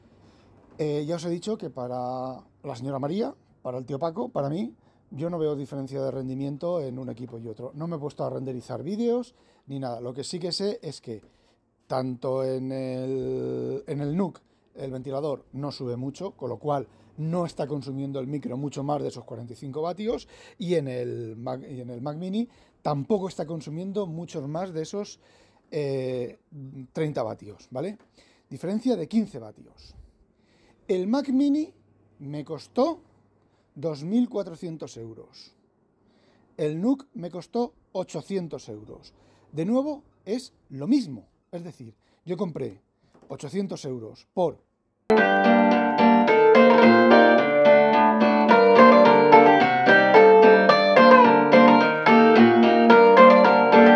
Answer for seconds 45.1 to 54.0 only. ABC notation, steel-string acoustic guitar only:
X:1
M:2/4
L:1/8
Q:1/4=109
K:none
V:1 name="Steel-string acoustic guitar"
G,, [G,_B,D] D, [G,B,D] | _E, [_B,_EG] _B,, [B,EG] | D, [A,D^F] A,, [A,DF] | G,, [G,_B,D] D, [G,B,D] |
C, [G,C_E] G,, [G,CE] | G,, [G,_B,D] D, [G,B,D] | _E, [_B,_EG] _B,, [B,EG] | G,, [G,_B,D] D, [G,B,D] |]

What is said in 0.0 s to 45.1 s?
Eh, ya os he dicho que para la señora María, para el tío Paco, para mí, yo no veo diferencia de rendimiento en un equipo y otro. No me he puesto a renderizar vídeos ni nada. Lo que sí que sé es que tanto en el, en el NUC el ventilador no sube mucho, con lo cual no está consumiendo el micro mucho más de esos 45 vatios y en el Mac, y en el Mac Mini tampoco está consumiendo muchos más de esos 30 eh, vatios, ¿vale? Diferencia de 15 vatios. El Mac Mini me costó 2.400 euros. El NUC me costó 800 euros. De nuevo, es lo mismo. Es decir, yo compré 800 euros por